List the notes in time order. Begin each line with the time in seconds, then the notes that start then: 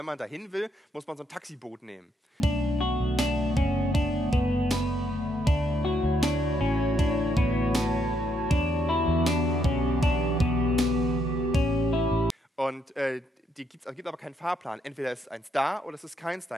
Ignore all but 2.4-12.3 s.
Already playing: A3
2.43 B1 D3 B3 D4, kick, ride
2.81 F#4
3.00 B1
3.19 D4, snare, ride, tambourine
3.57 F#1 C#4, kick
3.94 D4, kick, ride
4.33 F#1 B3, kick
4.71 B5, snare, ride, tambourine
5.47 D2 D4 E4 F#4 C#5, kick, ride
5.85 F#4
6.03 D2
6.23 D4, snare, ride, tambourine
6.61 A1 C#4
6.99 D4, kick, ride
7.37 A1 B3, kick
7.75 A5, snare, ride, tambourine
8.51 E2 D3 E3 B3 D4 G4, kick, ride
8.89 E4
9.08 E2
9.26 D4, snare, ride, tambourine
9.64 B1 C#4, kick
10.03 D4, kick, ride
10.40 B1 B3, kick
10.78 snare, ride, tambourine
11.54 A1 A3 C#4, kick, ride
11.93 E4
12.11 A1